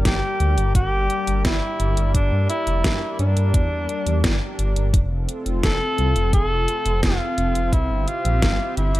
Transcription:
Already playing: analog synth pad G3 G4 A#4 D5
0.05 detuned saw bass G1, tenor saxophone G4, kick, snare, closed hi-hat
0.40 detuned saw bass D2, closed hi-hat
0.58 detuned saw bass G1, closed hi-hat
0.75 detuned saw bass G1, tenor saxophone G4, kick, closed hi-hat
0.92 detuned saw bass G1
1.10 closed hi-hat
1.27 detuned saw bass G1, closed hi-hat
1.45 detuned saw bass G1, tenor saxophone E4, kick, snare, closed hi-hat
1.80 detuned saw bass G1, closed hi-hat
1.97 detuned saw bass G1, closed hi-hat
2.15 detuned saw bass G1, tenor saxophone D4, kick, closed hi-hat
2.32 detuned saw bass G2
2.50 tenor saxophone E4, closed hi-hat
2.67 detuned saw bass F1, closed hi-hat
2.84 detuned saw bass G2, kick, snare, closed hi-hat
3.19 detuned saw bass G2, tenor saxophone D4, closed hi-hat
3.37 detuned saw bass G2, closed hi-hat
3.54 detuned saw bass E2, kick, closed hi-hat
3.72 detuned saw bass E2
3.89 closed hi-hat
4.07 detuned saw bass E2, closed hi-hat
4.24 detuned saw bass G1, kick, snare, closed hi-hat
4.59 detuned saw bass G1, closed hi-hat
4.76 detuned saw bass G1, closed hi-hat
4.94 detuned saw bass F1, analog synth pad C4 F4 A4, kick, closed hi-hat
5.11 detuned saw bass F1
5.29 closed hi-hat
5.46 detuned saw bass F1, closed hi-hat
5.63 detuned saw bass F1, tenor saxophone A4, kick, snare, closed hi-hat
5.98 detuned saw bass C2, closed hi-hat
6.16 detuned saw bass F1, closed hi-hat
6.33 detuned saw bass F1, tenor saxophone A4, kick, closed hi-hat
6.51 detuned saw bass F1
6.68 closed hi-hat
6.86 detuned saw bass F1, closed hi-hat
7.03 detuned saw bass F1, tenor saxophone F4, kick, snare, closed hi-hat
7.38 detuned saw bass F1, closed hi-hat
7.55 detuned saw bass F1, closed hi-hat
7.73 detuned saw bass C2, tenor saxophone E4, analog synth pad G4 E5, kick, closed hi-hat
7.90 detuned saw bass G1
8.08 tenor saxophone F4, closed hi-hat
8.25 detuned saw bass A#1, closed hi-hat
8.42 detuned saw bass G1, kick, snare, closed hi-hat
8.77 detuned saw bass G1, tenor saxophone E4, closed hi-hat
8.95 detuned saw bass G1, closed hi-hat

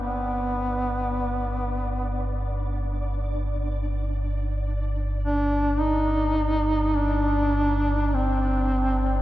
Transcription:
Already playing: synth drone G1 G2, synth texture D4 D5
0.02 duduk B3
5.24 duduk D4
5.81 duduk D#4
6.97 duduk D4
8.14 duduk C4

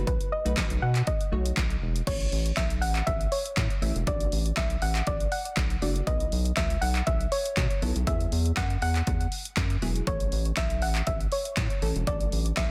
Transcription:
Already playing: synth stab A3 D#4 F#4 B4
0.07 analog synth bass B1, synth pluck B4, kick, closed hi-hat
0.21 closed hi-hat
0.32 synth pluck D#5
0.45 analog synth bass B1, synth stab A3 D#4 F#4 B4, closed hi-hat
0.57 kick, snare, clap, closed hi-hat
0.70 analog synth bass B1, closed hi-hat
0.82 analog synth bass B2, synth pluck F#5
0.95 clap, closed hi-hat
1.07 synth pluck D#5, kick, closed hi-hat
1.21 closed hi-hat
1.32 analog synth bass B1, synth stab A3 D#4 F#4 C#5
1.46 closed hi-hat
1.57 analog synth bass B1, kick, snare, clap, closed hi-hat
1.70 closed hi-hat
1.82 analog synth bass E1
1.96 closed hi-hat
2.07 analog synth bass A1, synth stab A3 C#4 E4 C#5, synth pluck C#5, kick, closed hi-hat, crash
2.20 closed hi-hat
2.32 analog synth bass A1, open hi-hat
2.46 closed hi-hat
2.57 analog synth bass B1, synth pluck E5, kick, snare, clap, closed hi-hat
2.70 closed hi-hat
2.81 analog synth bass A1, synth pluck F#5, open hi-hat
2.96 clap, closed hi-hat
3.07 analog synth bass A1, synth pluck E5, kick, closed hi-hat
3.21 closed hi-hat
3.32 synth pluck C#5, open hi-hat
3.46 closed hi-hat
3.57 analog synth bass A2, kick, snare, clap, closed hi-hat
3.70 closed hi-hat
3.82 analog synth bass A1, synth stab A3 C#4 E4 E5, open hi-hat
3.95 analog synth bass E1, closed hi-hat
4.07 analog synth bass A1, synth stab A3 D4 F#4 D5, synth pluck D5, kick, closed hi-hat
4.20 closed hi-hat
4.32 analog synth bass A1, open hi-hat
4.46 closed hi-hat
4.57 analog synth bass B1, synth pluck E5, kick, snare, clap, closed hi-hat
4.70 closed hi-hat
4.82 analog synth bass A1, synth pluck F#5, open hi-hat
4.95 clap, closed hi-hat
5.07 analog synth bass A1, synth pluck D5, kick, closed hi-hat
5.20 closed hi-hat
5.32 synth pluck F#5, open hi-hat
5.45 closed hi-hat
5.57 analog synth bass B1, kick, snare, clap, closed hi-hat
5.70 closed hi-hat
5.82 analog synth bass F#1, synth stab A3 D4 F#4 D5, open hi-hat
5.96 closed hi-hat
6.07 analog synth bass B1, synth stab F#3 B3 E4 B4, synth pluck D#5, kick, closed hi-hat
6.20 closed hi-hat
6.32 analog synth bass B1, open hi-hat
6.45 closed hi-hat
6.57 analog synth bass C#2, synth pluck E5, kick, snare, clap, closed hi-hat
6.70 closed hi-hat
6.81 analog synth bass B1, synth pluck F#5, open hi-hat
6.95 clap, closed hi-hat
7.07 analog synth bass B1, synth pluck E5, kick, closed hi-hat
7.21 closed hi-hat
7.32 synth pluck C#5, open hi-hat
7.46 closed hi-hat
7.57 analog synth bass B2, kick, snare, clap, closed hi-hat
7.71 closed hi-hat
7.82 analog synth bass B1, synth stab F#3 B3 E4 A4, open hi-hat
7.96 analog synth bass B1, closed hi-hat
8.07 analog synth bass E2, synth stab F#3 B3 E4 G#4, synth pluck E5, kick, closed hi-hat
8.20 closed hi-hat
8.32 analog synth bass E2, open hi-hat
8.46 closed hi-hat
8.57 analog synth bass F#2, synth pluck F#5, kick, snare, clap, closed hi-hat
8.70 closed hi-hat
8.82 analog synth bass E2, synth pluck F#5, open hi-hat
8.96 clap, closed hi-hat
9.07 analog synth bass E2, kick, closed hi-hat
9.21 closed hi-hat
9.32 open hi-hat
9.45 closed hi-hat
9.57 analog synth bass F#2, kick, snare, clap, closed hi-hat
9.70 closed hi-hat
9.82 analog synth bass E1, synth stab F#3 B3 E4 G#4, open hi-hat
9.96 closed hi-hat
10.07 analog synth bass A1, synth stab E3 A3 C#4 A4, synth pluck C#5, kick, closed hi-hat
10.20 closed hi-hat
10.32 analog synth bass A1, open hi-hat
10.45 closed hi-hat
10.57 analog synth bass B1, synth pluck E5, kick, snare, clap, closed hi-hat
10.70 closed hi-hat
10.82 analog synth bass A1, synth pluck F#5, open hi-hat
10.95 clap, closed hi-hat
11.07 analog synth bass A1, synth pluck E5, kick, closed hi-hat
11.20 closed hi-hat
11.32 synth pluck C#5, open hi-hat
11.45 closed hi-hat
11.57 analog synth bass A2, kick, snare, clap, closed hi-hat
11.70 closed hi-hat
11.82 analog synth bass A1, synth stab E3 A3 C#4 A4, open hi-hat
11.95 analog synth bass E1, closed hi-hat
12.07 analog synth bass A1, synth stab F#3 A3 D4 A4, synth pluck D5, kick, closed hi-hat
12.21 closed hi-hat
12.32 analog synth bass A1, open hi-hat
12.46 closed hi-hat
12.57 analog synth bass B1, synth pluck E5, kick, snare, clap, closed hi-hat

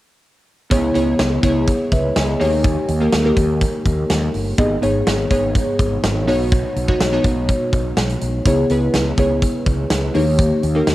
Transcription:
0.70 fretless electric bass C#2, synth keys C#3 B3 E4 G#4 C#5, kick, closed hi-hat
0.94 fretless electric bass C#2, synth keys B3 E4 G#4 C#5, closed hi-hat
1.19 fretless electric bass C#2, snare, closed hi-hat
1.43 fretless electric bass C#2, synth keys B3 E4 G#4 C#5, kick, closed hi-hat
1.68 kick, closed hi-hat
1.92 fretless electric bass C#2, synth keys B4 E5, kick, closed hi-hat
2.16 fretless electric bass C#2, synth keys D#5 G#5, snare, closed hi-hat
2.40 fretless electric bass D#2, synth keys D#3 A#3 D#4 G4 C#5, open hi-hat
2.65 kick, closed hi-hat
2.88 fretless electric bass D#2, closed hi-hat
3.00 synth keys A#3 D#4 G4 A#4
3.13 fretless electric bass D#2, snare, closed hi-hat
3.24 synth keys A#3 D#4 G4 A#4
3.37 fretless electric bass D#2, kick, closed hi-hat
3.61 kick, closed hi-hat
3.86 fretless electric bass D#2, kick, closed hi-hat
4.10 fretless electric bass D#2, snare, closed hi-hat
4.34 fretless electric bass G1, open hi-hat
4.58 fretless electric bass G#1, synth keys G#2 B3 D#4 G#4 D#5, kick, closed hi-hat
4.82 fretless electric bass G#1, synth keys B3 D#4 G#4 C#5, closed hi-hat
5.07 fretless electric bass G#1, snare, closed hi-hat
5.30 fretless electric bass G#1, synth keys B3 D#4 G#4 C#5, kick, closed hi-hat
5.55 kick, closed hi-hat
5.79 fretless electric bass G#1, kick, closed hi-hat
6.04 fretless electric bass G#1, snare, closed hi-hat
6.27 fretless electric bass B1, synth keys B2 B3 D#4 F#4 C#5, open hi-hat
6.52 kick, closed hi-hat
6.76 fretless electric bass B1, closed hi-hat
6.88 synth keys B3 D#4 F#4 C#5, kick
7.00 fretless electric bass B1, snare, closed hi-hat
7.13 synth keys B3 D#4 F#4 C#5
7.24 fretless electric bass B1, kick, closed hi-hat
7.49 kick, closed hi-hat
7.73 fretless electric bass B1, kick, closed hi-hat
7.97 fretless electric bass B1, snare, closed hi-hat
8.09 closed hi-hat
8.21 fretless electric bass B1, closed hi-hat
8.46 fretless electric bass C#2, synth keys C#3 B3 E4 G#4 C#5, kick, closed hi-hat
8.70 fretless electric bass C#2, synth keys B3 E4 G#4 B4, closed hi-hat
8.94 fretless electric bass C#2, snare, closed hi-hat
9.18 fretless electric bass C#2, synth keys B3 E4 G#4 C#5, kick, closed hi-hat
9.42 kick, closed hi-hat
9.66 fretless electric bass C#2, kick, closed hi-hat
9.90 fretless electric bass C#2, snare, closed hi-hat
10.14 fretless electric bass D#2, synth keys D#3 A#3 D#4 G4 C#5, open hi-hat
10.39 kick, closed hi-hat
10.63 fretless electric bass D#2, closed hi-hat
10.75 synth keys A#3 D#4 G4 A#4
10.87 fretless electric bass D#2, snare, closed hi-hat

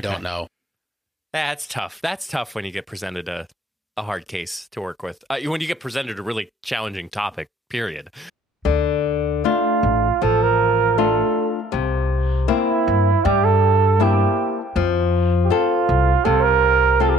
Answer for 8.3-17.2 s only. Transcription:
8.65 upright bass D2, nylon-string guitar D3
9.44 nylon-string guitar A3 D4 F4, flugelhorn F4
9.83 upright bass A1
10.22 upright bass A1, nylon-string guitar F3, flugelhorn A4
10.43 flugelhorn A#4
10.98 nylon-string guitar A3 D4 F4, flugelhorn A4
11.72 upright bass C2, nylon-string guitar C3
12.48 nylon-string guitar A#3 C4 E4, flugelhorn E4
12.88 upright bass G2
13.25 upright bass G2, nylon-string guitar G3, flugelhorn G4
13.44 flugelhorn A4
14.00 nylon-string guitar A#3 C4 E4, flugelhorn G4
14.76 upright bass F2, nylon-string guitar F3
15.45 flugelhorn G4
15.50 nylon-string guitar C4 F4 A4, flugelhorn F4
15.89 upright bass C2
16.25 upright bass C2, nylon-string guitar C3, flugelhorn A4
16.40 flugelhorn A#4 C5
17.00 nylon-string guitar C4 F4 A4, flugelhorn A4
17.09 flugelhorn G4
17.15 flugelhorn A4

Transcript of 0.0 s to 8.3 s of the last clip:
don't know. That's tough. That's tough when you get presented a, a hard case to work with. Uh, when you get presented a really challenging topic, period.